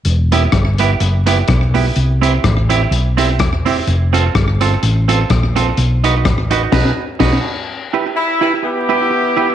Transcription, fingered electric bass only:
X:1
M:4/4
L:1/8
Q:"Swing" 1/4=126
K:Em
V:1 name="Fingered electric bass" clef=bass
E,,,2 G,,,2 F,,,2 B,,,2 | C,,2 A,,,2 B,,,2 E,,,2 | =F,,,2 G,,,2 A,,,2 ^A,,,2 | B,,,2 A,,,2 B,,, z B,,, z |
z8 |]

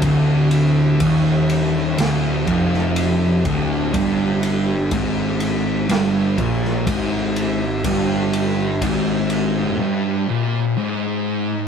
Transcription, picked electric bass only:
X:1
M:4/4
L:1/8
Q:1/4=61
K:Gm
V:1 name="Picked electric bass" clef=bass
D,,,2 E,,,2 D,,, F,,,2 D,,, | G,,,2 ^G,,,2 =G,,, B,,, ^G,,,2 | G,,,2 ^G,,,2 z4 |]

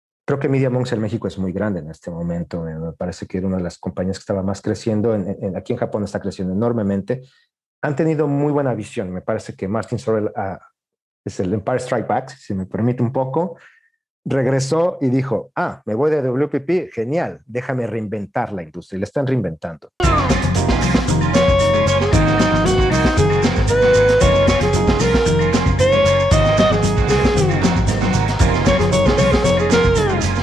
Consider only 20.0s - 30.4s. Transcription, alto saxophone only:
X:1
M:4/4
L:1/16
Q:1/4=115
K:Gblyd
V:1 name="Alto saxophone"
G2 z8 d4 d A | E4 G2 E2 A2 z2 _c4 | d2 d A3 B4 z2 d4 | e2 e A3 A4 z6 |
z2 d A d A d A d A B4 z2 |]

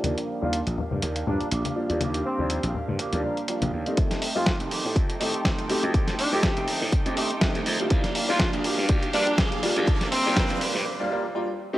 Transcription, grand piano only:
X:1
M:4/4
L:1/16
Q:"Swing 16ths" 1/4=122
K:Fmix
V:1 name="Grand piano"
[F,G,B,D]3 [F,G,B,D] z6 [F,G,B,D] z3 [F,G,B,D] [F,G,B,D] | z3 [F,G,B,D] z4 z [F,G,B,D] [F,G,B,D] z [F,G,B,D] z2 [G,A,CE]- | [G,A,CE]2 z [A,CEG] z6 [A,CEG] z3 [A,CEG] [A,CEG] | z3 [A,CEG] z4 z [A,CEG] [A,CEG] z [A,CEG] z2 [G,B,DF]- |
[G,B,DF]3 [G,B,DF] z6 [G,B,DF] z3 [G,B,DF] [G,B,DF] | z3 [G,B,DF] z4 z [G,B,DF] [G,B,DF] z [G,B,DF] z2 [A,CEG] |]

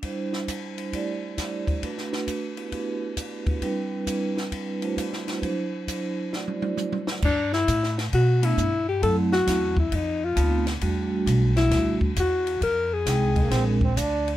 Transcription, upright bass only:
X:1
M:4/4
L:1/8
Q:"Swing" 1/4=134
K:G
V:1 name="Upright bass" clef=bass
z8 | z8 | z8 | z8 |
G,,2 A,,2 B,,2 G,,2 | F,,2 E,,2 =F,,2 D,,2 | E,,2 B,,,2 D,,2 E,,2 | =F,,2 C,,2 _B,,,2 D,,2 |]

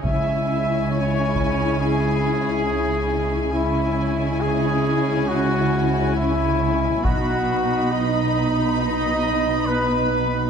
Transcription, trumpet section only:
X:1
M:12/8
L:1/8
Q:3/8=69
K:C#m
V:1 name="Trumpet section"
e3 c3 G6 | E3 G3 F3 E3 | F3 d3 d3 B3 |]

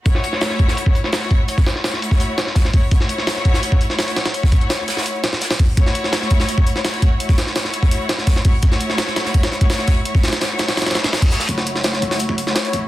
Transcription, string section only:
X:1
M:4/4
L:1/16
Q:1/4=168
K:F#m
V:1 name="String section"
[A,EFc]8- [A,EFc]3 [A,EFc] [A,EFc]4 | [A,EFc]12- [A,EFc]2 [A,EFc]2 | [A,EFc]8- [A,EFc]3 [A,EFc] [A,EFc]4 | [A,EFc]12- [A,EFc]2 z2 |
[A,EFc]8- [A,EFc]3 [A,EFc] [A,EFc]4 | [A,EFc]12- [A,EFc]2 [A,EFc]2 | [A,EFc]8- [A,EFc]3 [A,EFc] [A,EFc]4 | [A,EFc]12- [A,EFc]2 [A,EFc]2 |
[A,EFc]8- [A,EFc]3 [A,EFc] [A,EFc]4 |]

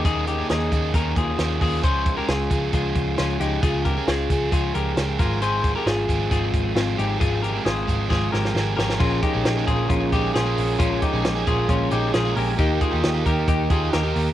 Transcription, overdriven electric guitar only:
X:1
M:4/4
L:1/16
Q:1/4=134
K:Bbdor
V:1 name="Overdriven electric guitar"
[E,B,DA]3 [B,DA]3 [E,B,DA]2 [E,B,DA]4 [E,B,DA]2 [E,B,DA]2 | [D,F,A,DA]3 [A,DA]3 [F,A,DA]2 [F,A,DA]4 [F,A,DA]2 [F,A,DA]2 | [D,F,A,DA]3 [A,DA]3 [F,A,DA]2 [F,A,DA]4 [F,A,DA]2 [F,A,CA]2 | [A,,E,F,A,CA]3 [F,A,CA]3 [F,A,CA]2 [F,A,CA]4 [F,A,CA]2 [F,A,CA]2 |
[A,,E,F,A,CA]3 [F,A,CA]3 [F,A,CA]2 [F,A,CA]4 [F,A,CA]2 [F,A,CA]2 | [F,A,DA]3 [A,DA]2 [B,,F,A,DA]4- [B,,F,A,DA] [F,A,DA]3 [B,,F,A,DA]3 | [F,A,DA]3 [A,DA]2 [B,,F,A,DA]4- [B,,F,A,DA] [F,A,DA]3 [B,,F,A,DA]3 | [E,B,EG]3 [B,EG]2 [E,B,EG]4- [E,B,EG] [E,B,EG]3 [E,B,EG]3 |]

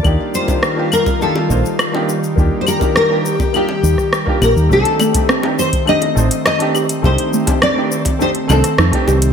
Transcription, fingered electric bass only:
X:1
M:4/4
L:1/16
Q:1/4=103
K:Cdor
V:1 name="Fingered electric bass" clef=bass
E,, z8 z B,,, z4 z | E,, z8 z E,, z3 B,,, E,, | C,, z8 z A,,, z4 z | C,, z8 z C,, z F,, z C,,2 |]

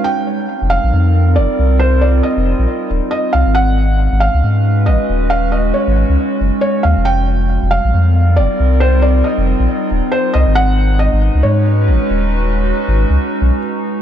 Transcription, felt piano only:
X:1
M:4/4
L:1/8
Q:"Swing 16ths" 1/4=137
K:Ablyd
V:1 name="Felt piano"
g3 f3 d2 | c d e3 z e f | _g3 f3 e2 | f e _d3 z d f |
g3 f3 d2 | c d e3 z c e | _g2 e2 _d4- | _d6 z2 |]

